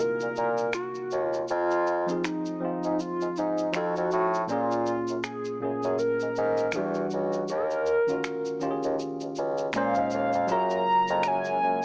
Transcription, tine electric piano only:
0.00 1.50 C3 medium
0.00 1.51 A#3 medium
0.00 1.51 D#4 medium
0.00 1.50 E4 medium
0.00 0.94 F4 medium
0.00 1.50 F#4 medium
2.06 2.53 F3 medium
2.06 2.54 C4 medium
2.06 2.54 D#4 medium
2.11 2.55 G#4 medium
2.60 3.71 F3 medium
2.60 3.74 C4 medium
2.60 3.72 D#4 medium
2.65 3.75 F4 medium
3.72 4.38 F3 medium
3.72 4.38 D#4 medium
3.72 4.39 F#4 medium
3.77 4.40 A4 medium
4.47 5.45 A#2 medium
4.47 5.46 A#3 medium
4.47 5.47 C#4 medium
4.52 5.47 G#4 medium
5.60 6.73 A#2 medium
5.60 6.74 A#3 medium
5.60 6.75 C#4 medium
5.65 6.75 G#4 medium
6.73 7.38 E3 medium
6.73 7.39 D4 medium
6.73 7.39 F#4 medium
6.77 7.40 G3 medium
8.07 8.53 D#3 medium
8.07 8.54 C#4 medium
8.07 8.54 F4 medium
8.11 8.55 F#4 medium
8.60 9.73 D#3 medium
8.60 9.74 C#4 medium
8.60 9.75 F4 medium
8.64 8.70 G4 medium
8.71 9.79 G#4 medium
9.73 10.38 A#2 medium
9.73 10.39 G#3 medium
9.73 10.40 C#4 medium
9.78 10.40 C5 loud
10.47 11.76 F#3 medium
10.47 11.77 F4 medium
10.47 11.77 G#4 medium
10.52 11.78 A#4 medium

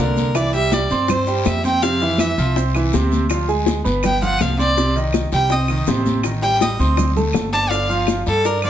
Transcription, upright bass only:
0.00 0.85 C2 medium
0.91 1.42 G2 medium
1.46 2.32 F2 medium
2.38 2.89 C2 medium
2.94 3.79 D2 medium
3.86 4.37 G1 medium
4.41 5.27 C2 medium
5.32 5.83 C2 medium
5.87 6.74 A1 medium
6.79 7.31 D2 medium
7.35 8.21 G1 medium
8.27 8.69 G2 medium

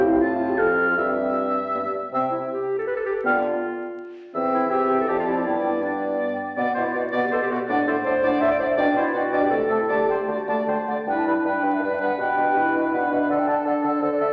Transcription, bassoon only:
0.00 0.61 A2 medium
0.59 0.96 F2 soft
0.97 1.57 G2 soft
1.74 1.83 G2 soft
2.12 2.44 C3 soft
3.25 3.55 D3 soft
4.35 5.04 E2 medium
5.08 5.46 F2 soft
5.45 6.39 G2 soft
6.57 6.66 B2 soft
6.76 6.85 B2 soft
6.95 7.03 B2 soft
7.13 7.22 B2 soft
7.32 7.40 B2 soft
7.51 7.59 B2 soft
7.69 7.77 A2 medium
7.88 7.96 A2 soft
8.05 8.13 A2 soft
8.23 8.32 A2 medium
8.42 8.50 A2 soft
8.60 8.68 A2 soft
8.77 8.86 B2 medium
8.95 9.04 B2 soft
9.13 9.22 B2 soft
9.32 9.40 B2 medium
9.51 9.59 C3 soft
9.70 9.79 C3 soft
9.89 9.98 D3 soft
10.08 10.18 D3 soft
10.28 10.37 D3 soft
10.47 10.56 D3 soft
10.68 10.77 D3 soft
10.88 10.97 D3 soft
11.06 11.15 G2 soft
11.26 11.35 G2 soft
11.45 11.53 G2 soft
11.63 11.72 G2 soft
11.82 11.90 G2 soft
12.00 12.08 G2 soft
12.18 12.27 B2 soft
12.37 12.46 B2 soft
12.55 12.64 B2 soft
12.74 12.83 B2 soft
12.93 13.01 B2 soft
13.11 13.19 B2 soft
13.30 13.38 D3 soft
13.47 13.55 D3 soft
13.65 13.74 D3 soft
13.84 13.92 D3 soft
14.02 14.11 D3 soft
14.20 14.29 D3 soft

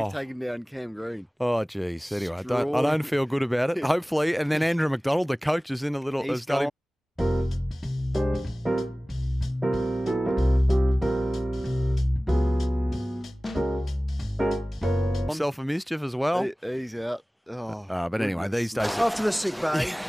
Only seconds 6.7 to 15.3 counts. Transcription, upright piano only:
7.18 7.37 G3 soft
7.18 7.37 C4 soft
7.18 7.38 F4 soft
7.18 7.38 A#4 medium
8.15 8.33 G#3 soft
8.15 8.33 D4 soft
8.15 8.33 G4 soft
8.15 8.34 C5 soft
8.66 8.77 G3 medium
8.66 8.77 C4 medium
8.66 8.77 F4 medium
8.66 8.77 A#4 medium
9.62 10.03 G3 medium
9.62 10.03 C4 soft
9.62 10.04 F4 medium
9.62 10.04 A#4 medium
10.06 10.24 F#3 medium
10.06 10.24 B3 soft
10.06 10.25 E4 medium
10.06 10.25 A4 medium
10.25 10.54 G3 medium
10.25 10.54 C4 soft
10.25 10.54 F4 medium
10.25 10.54 A#4 medium
10.69 10.87 G3 soft
10.69 10.88 C4 soft
10.69 10.88 F4 soft
10.69 10.88 G4 soft
11.01 11.90 G3 medium
11.01 11.90 C4 soft
11.01 11.90 F4 soft
11.01 11.90 A#4 medium
12.27 13.17 F#3 medium
12.27 13.17 B3 medium
12.27 13.17 F4 soft
12.27 13.17 G#4 medium
13.55 13.74 G#3 soft
13.55 13.74 C#4 soft
13.55 13.74 F#4 soft
13.55 13.74 A#4 medium
14.39 14.50 G#3 medium
14.39 14.50 C#4 medium
14.39 14.50 F#4 medium
14.39 14.50 A#4 medium
14.82 15.29 B3 soft
14.82 15.29 F4 soft
14.82 15.29 A#4 soft
14.82 15.29 C#5 medium

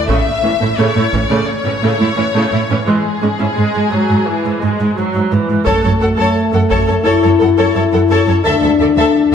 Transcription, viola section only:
0.08 0.25 C#3 medium
0.08 0.24 A3 soft
0.44 0.50 E3 soft
0.44 0.50 C#4 soft
0.61 0.69 A3 soft
0.61 0.68 E4 soft
0.79 0.95 C#3 soft
0.79 0.95 A3 soft
0.96 1.03 A3 soft
0.96 1.03 E4 soft
1.13 1.20 E3 soft
1.13 1.20 C#4 soft
1.31 1.47 C#3 medium
1.31 1.47 A3 soft
1.65 1.72 E3 soft
1.65 1.73 C#4 soft
1.83 1.99 C#3 soft
1.83 1.98 A3 soft
1.99 2.06 A3 soft
1.99 2.07 E4 soft
2.17 2.24 E3 soft
2.17 2.24 C#4 soft
2.35 2.51 C#3 soft
2.35 2.51 A3 soft
2.53 2.60 A3 soft
2.53 2.60 E4 soft
2.70 2.78 E3 soft
2.70 2.77 C#4 soft
2.87 3.04 E3 soft
2.87 3.04 G#3 soft
3.22 3.29 G#3 soft
3.22 3.30 C#4 soft
3.39 3.46 C#4 soft
3.39 3.47 E4 soft
3.57 3.89 G#3 soft
3.92 4.27 F#3 soft
4.27 4.62 E3 soft
4.61 4.96 G#3 soft
4.96 5.31 F#3 soft
5.32 5.67 E3 soft
5.66 5.82 A4 soft
5.83 5.90 A4 soft
6.01 6.08 A4 soft
6.18 6.35 A4 soft
6.53 6.60 A4 soft
6.70 6.86 A4 soft
6.88 6.95 A4 soft
7.05 7.21 A4 soft
7.23 7.30 A4 soft
7.39 7.47 A4 soft
7.57 7.74 A4 soft
7.76 7.83 A4 soft
7.94 8.01 A4 soft
8.11 8.27 A4 soft
8.28 8.35 A4 soft
8.46 8.62 A4 soft
8.64 8.71 A4 soft
8.81 8.88 A4 soft
8.99 9.15 A4 soft

